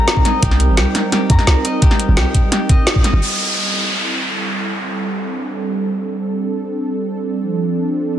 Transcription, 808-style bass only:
0.43 0.70 C2 loud
0.69 0.79 G1 medium
0.77 0.85 C2 medium
1.30 1.38 F2 medium
1.47 1.55 C2 medium
2.08 2.19 G1 medium
2.17 2.25 C2 medium
3.13 3.21 G1 loud

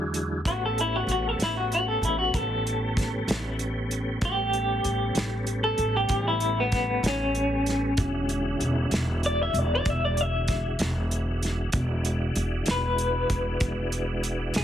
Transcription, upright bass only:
0.00 0.41 E2 medium
0.45 1.04 A1 medium
1.07 1.36 A1 medium
1.39 1.98 A1 medium
2.02 2.31 A1 medium
2.34 3.24 A1 medium
3.27 4.18 A1 medium
4.21 4.80 A1 medium
4.85 5.13 A1 medium
5.15 5.74 A1 medium
5.78 6.07 A1 medium
6.09 7.00 A1 medium
7.03 7.94 A1 medium
7.97 8.56 E1 medium
8.60 8.89 E1 medium
8.91 9.50 E1 medium
9.53 9.83 E1 medium
9.86 10.76 E1 medium
10.80 11.70 E1 medium
11.73 12.32 E1 medium
12.36 12.65 E1 medium
12.67 13.26 E1 medium
13.30 13.59 E1 medium
13.61 14.51 E1 medium
14.55 14.63 E1 medium

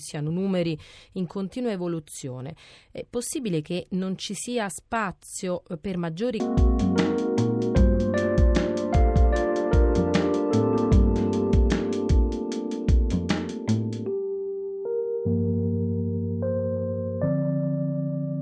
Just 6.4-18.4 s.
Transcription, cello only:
6.81 6.95 F#2 medium
7.38 7.56 A#2 medium
7.76 9.13 G2 medium
9.96 10.10 F2 medium
10.53 10.71 A2 medium
10.92 12.28 G2 loud
13.12 13.26 F2 medium
13.68 13.87 A2 medium

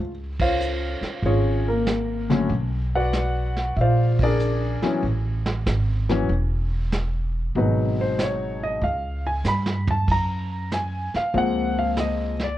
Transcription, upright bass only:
0.00 0.99 C#2 medium
1.01 muted upright bass stroke soft
1.23 2.46 G#1 medium
2.49 3.72 B1 medium
3.76 4.78 A#1 medium
4.83 muted upright bass stroke soft
5.02 5.62 A1 medium
5.66 6.25 G#1 medium
6.29 7.52 E1 medium
7.55 8.78 G#1 medium
8.82 9.41 C#2 medium
9.45 10.04 G2 medium
10.08 11.10 F#2 medium
11.14 muted upright bass stroke soft
11.34 12.57 C#2 medium

